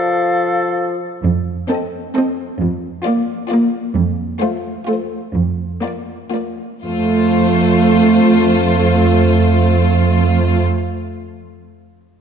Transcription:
0, 0, Header, 1, 8, 480
1, 0, Start_track
1, 0, Key_signature, -1, "major"
1, 0, Tempo, 481541
1, 1220, Time_signature, 3, 2, 24, 8
1, 1686, Tempo, 452830
1, 4566, Tempo, 470958
1, 6006, Tempo, 504202
1, 12084, End_track
2, 0, Start_track
2, 0, Title_t, "Flute"
2, 0, Program_c, 0, 73
2, 0, Note_on_c, 0, 77, 52
2, 729, Note_off_c, 0, 77, 0
2, 12084, End_track
3, 0, Start_track
3, 0, Title_t, "Violin section"
3, 0, Program_c, 1, 48
3, 1688, Note_on_c, 1, 75, 40
3, 2049, Note_off_c, 1, 75, 0
3, 2172, Note_on_c, 1, 75, 36
3, 2533, Note_off_c, 1, 75, 0
3, 3121, Note_on_c, 1, 74, 44
3, 3479, Note_off_c, 1, 74, 0
3, 3597, Note_on_c, 1, 74, 41
3, 3957, Note_off_c, 1, 74, 0
3, 4561, Note_on_c, 1, 72, 45
3, 4913, Note_off_c, 1, 72, 0
3, 5035, Note_on_c, 1, 72, 34
3, 5391, Note_off_c, 1, 72, 0
3, 6002, Note_on_c, 1, 74, 36
3, 6356, Note_off_c, 1, 74, 0
3, 6484, Note_on_c, 1, 74, 25
3, 6852, Note_off_c, 1, 74, 0
3, 6980, Note_on_c, 1, 72, 34
3, 10592, Note_off_c, 1, 72, 0
3, 12084, End_track
4, 0, Start_track
4, 0, Title_t, "Oboe"
4, 0, Program_c, 2, 68
4, 0, Note_on_c, 2, 69, 39
4, 986, Note_off_c, 2, 69, 0
4, 12084, End_track
5, 0, Start_track
5, 0, Title_t, "Violin section"
5, 0, Program_c, 3, 48
5, 1675, Note_on_c, 3, 69, 37
5, 2041, Note_off_c, 3, 69, 0
5, 2155, Note_on_c, 3, 69, 35
5, 2524, Note_off_c, 3, 69, 0
5, 3119, Note_on_c, 3, 65, 40
5, 3477, Note_off_c, 3, 65, 0
5, 3604, Note_on_c, 3, 65, 40
5, 3961, Note_off_c, 3, 65, 0
5, 4558, Note_on_c, 3, 65, 39
5, 4911, Note_off_c, 3, 65, 0
5, 5031, Note_on_c, 3, 65, 35
5, 5388, Note_off_c, 3, 65, 0
5, 6002, Note_on_c, 3, 65, 34
5, 6357, Note_off_c, 3, 65, 0
5, 6477, Note_on_c, 3, 65, 27
5, 6849, Note_off_c, 3, 65, 0
5, 6973, Note_on_c, 3, 65, 32
5, 10588, Note_off_c, 3, 65, 0
5, 12084, End_track
6, 0, Start_track
6, 0, Title_t, "Viola section"
6, 0, Program_c, 4, 48
6, 1683, Note_on_c, 4, 60, 36
6, 2046, Note_off_c, 4, 60, 0
6, 2169, Note_on_c, 4, 60, 41
6, 2531, Note_off_c, 4, 60, 0
6, 3121, Note_on_c, 4, 58, 42
6, 3478, Note_off_c, 4, 58, 0
6, 3599, Note_on_c, 4, 58, 45
6, 3958, Note_off_c, 4, 58, 0
6, 4575, Note_on_c, 4, 57, 41
6, 4920, Note_off_c, 4, 57, 0
6, 5048, Note_on_c, 4, 57, 39
6, 5397, Note_off_c, 4, 57, 0
6, 6013, Note_on_c, 4, 58, 31
6, 6362, Note_off_c, 4, 58, 0
6, 6497, Note_on_c, 4, 58, 30
6, 6859, Note_off_c, 4, 58, 0
6, 6988, Note_on_c, 4, 57, 33
6, 10596, Note_off_c, 4, 57, 0
6, 12084, End_track
7, 0, Start_track
7, 0, Title_t, "Bassoon"
7, 0, Program_c, 5, 70
7, 0, Note_on_c, 5, 53, 50
7, 960, Note_off_c, 5, 53, 0
7, 12084, End_track
8, 0, Start_track
8, 0, Title_t, "Cello section"
8, 0, Program_c, 6, 48
8, 1232, Note_on_c, 6, 41, 44
8, 1595, Note_off_c, 6, 41, 0
8, 2659, Note_on_c, 6, 41, 47
8, 3034, Note_off_c, 6, 41, 0
8, 4079, Note_on_c, 6, 41, 49
8, 4463, Note_off_c, 6, 41, 0
8, 5521, Note_on_c, 6, 41, 40
8, 5906, Note_off_c, 6, 41, 0
8, 6980, Note_on_c, 6, 41, 30
8, 10592, Note_off_c, 6, 41, 0
8, 12084, End_track
0, 0, End_of_file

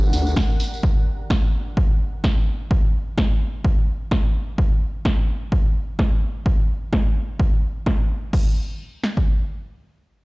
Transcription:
0, 0, Header, 1, 4, 480
1, 0, Start_track
1, 0, Key_signature, -2, "minor"
1, 0, Tempo, 468750
1, 852, Time_signature, 4, 2, 24, 8
1, 10486, End_track
2, 0, Start_track
2, 0, Title_t, "Ambient pad"
2, 0, Program_c, 0, 92
2, 0, Note_on_c, 0, 62, 73
2, 0, Note_on_c, 0, 67, 79
2, 0, Note_on_c, 0, 70, 80
2, 0, Note_on_c, 0, 78, 81
2, 852, Note_off_c, 0, 67, 0
2, 852, Note_off_c, 0, 78, 0
2, 853, Note_off_c, 0, 62, 0
2, 853, Note_off_c, 0, 70, 0
2, 10486, End_track
3, 0, Start_track
3, 0, Title_t, "Wobble bass"
3, 0, Program_c, 1, 39
3, 0, Note_on_c, 1, 31, 92
3, 116, Note_off_c, 1, 31, 0
3, 131, Note_on_c, 1, 38, 97
3, 355, Note_off_c, 1, 38, 0
3, 10486, End_track
4, 0, Start_track
4, 0, Title_t, "Drums"
4, 28, Note_on_c, 9, 54, 27
4, 131, Note_off_c, 9, 54, 0
4, 133, Note_on_c, 9, 46, 94
4, 134, Note_on_c, 9, 54, 103
4, 236, Note_off_c, 9, 46, 0
4, 237, Note_off_c, 9, 54, 0
4, 272, Note_on_c, 9, 54, 41
4, 373, Note_on_c, 9, 36, 107
4, 375, Note_off_c, 9, 54, 0
4, 377, Note_on_c, 9, 38, 106
4, 379, Note_on_c, 9, 54, 52
4, 475, Note_off_c, 9, 36, 0
4, 480, Note_off_c, 9, 38, 0
4, 481, Note_off_c, 9, 54, 0
4, 512, Note_on_c, 9, 54, 24
4, 612, Note_off_c, 9, 54, 0
4, 612, Note_on_c, 9, 54, 87
4, 614, Note_on_c, 9, 46, 105
4, 714, Note_off_c, 9, 54, 0
4, 716, Note_off_c, 9, 46, 0
4, 755, Note_on_c, 9, 54, 39
4, 853, Note_on_c, 9, 36, 109
4, 857, Note_off_c, 9, 54, 0
4, 955, Note_off_c, 9, 36, 0
4, 1333, Note_on_c, 9, 36, 115
4, 1337, Note_on_c, 9, 38, 114
4, 1435, Note_off_c, 9, 36, 0
4, 1439, Note_off_c, 9, 38, 0
4, 1813, Note_on_c, 9, 36, 114
4, 1915, Note_off_c, 9, 36, 0
4, 2292, Note_on_c, 9, 36, 114
4, 2296, Note_on_c, 9, 38, 102
4, 2395, Note_off_c, 9, 36, 0
4, 2399, Note_off_c, 9, 38, 0
4, 2772, Note_on_c, 9, 36, 111
4, 2875, Note_off_c, 9, 36, 0
4, 3252, Note_on_c, 9, 36, 111
4, 3256, Note_on_c, 9, 38, 109
4, 3355, Note_off_c, 9, 36, 0
4, 3358, Note_off_c, 9, 38, 0
4, 3732, Note_on_c, 9, 36, 108
4, 3835, Note_off_c, 9, 36, 0
4, 4212, Note_on_c, 9, 36, 106
4, 4216, Note_on_c, 9, 38, 101
4, 4315, Note_off_c, 9, 36, 0
4, 4318, Note_off_c, 9, 38, 0
4, 4692, Note_on_c, 9, 36, 99
4, 4795, Note_off_c, 9, 36, 0
4, 5173, Note_on_c, 9, 36, 109
4, 5177, Note_on_c, 9, 38, 114
4, 5275, Note_off_c, 9, 36, 0
4, 5279, Note_off_c, 9, 38, 0
4, 5653, Note_on_c, 9, 36, 101
4, 5755, Note_off_c, 9, 36, 0
4, 6133, Note_on_c, 9, 36, 102
4, 6136, Note_on_c, 9, 38, 100
4, 6235, Note_off_c, 9, 36, 0
4, 6238, Note_off_c, 9, 38, 0
4, 6613, Note_on_c, 9, 36, 101
4, 6715, Note_off_c, 9, 36, 0
4, 7093, Note_on_c, 9, 36, 108
4, 7096, Note_on_c, 9, 38, 114
4, 7195, Note_off_c, 9, 36, 0
4, 7198, Note_off_c, 9, 38, 0
4, 7572, Note_on_c, 9, 36, 109
4, 7675, Note_off_c, 9, 36, 0
4, 8052, Note_on_c, 9, 36, 103
4, 8056, Note_on_c, 9, 38, 104
4, 8155, Note_off_c, 9, 36, 0
4, 8159, Note_off_c, 9, 38, 0
4, 8532, Note_on_c, 9, 36, 99
4, 8532, Note_on_c, 9, 49, 74
4, 8634, Note_off_c, 9, 49, 0
4, 8635, Note_off_c, 9, 36, 0
4, 9252, Note_on_c, 9, 38, 53
4, 9355, Note_off_c, 9, 38, 0
4, 9391, Note_on_c, 9, 36, 68
4, 9494, Note_off_c, 9, 36, 0
4, 10486, End_track
0, 0, End_of_file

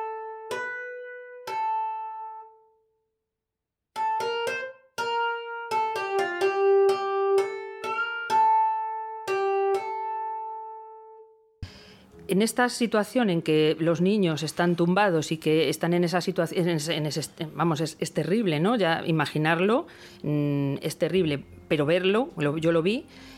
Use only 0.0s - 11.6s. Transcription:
0, 0, Header, 1, 2, 480
1, 0, Start_track
1, 0, Tempo, 946372
1, 21, Time_signature, 2, 2, 24, 8
1, 982, Tempo, 995025
1, 2902, Tempo, 952381
1, 4822, Tempo, 981997
1, 5751, End_track
2, 0, Start_track
2, 0, Title_t, "Bouzouki"
2, 0, Program_c, 0, 25
2, 0, Note_on_c, 0, 69, 90
2, 257, Note_off_c, 0, 69, 0
2, 259, Note_on_c, 0, 71, 89
2, 746, Note_off_c, 0, 71, 0
2, 748, Note_on_c, 0, 69, 76
2, 1202, Note_off_c, 0, 69, 0
2, 1957, Note_on_c, 0, 69, 71
2, 2073, Note_off_c, 0, 69, 0
2, 2075, Note_on_c, 0, 70, 85
2, 2196, Note_off_c, 0, 70, 0
2, 2204, Note_on_c, 0, 72, 92
2, 2267, Note_off_c, 0, 72, 0
2, 2451, Note_on_c, 0, 70, 95
2, 2801, Note_off_c, 0, 70, 0
2, 2803, Note_on_c, 0, 69, 82
2, 2902, Note_off_c, 0, 69, 0
2, 2922, Note_on_c, 0, 67, 87
2, 3024, Note_off_c, 0, 67, 0
2, 3038, Note_on_c, 0, 65, 83
2, 3151, Note_on_c, 0, 67, 85
2, 3153, Note_off_c, 0, 65, 0
2, 3368, Note_off_c, 0, 67, 0
2, 3392, Note_on_c, 0, 67, 93
2, 3631, Note_off_c, 0, 67, 0
2, 3639, Note_on_c, 0, 69, 96
2, 3868, Note_off_c, 0, 69, 0
2, 3870, Note_on_c, 0, 70, 81
2, 4100, Note_off_c, 0, 70, 0
2, 4102, Note_on_c, 0, 69, 96
2, 4593, Note_off_c, 0, 69, 0
2, 4595, Note_on_c, 0, 67, 88
2, 4829, Note_off_c, 0, 67, 0
2, 4831, Note_on_c, 0, 69, 73
2, 5525, Note_off_c, 0, 69, 0
2, 5751, End_track
0, 0, End_of_file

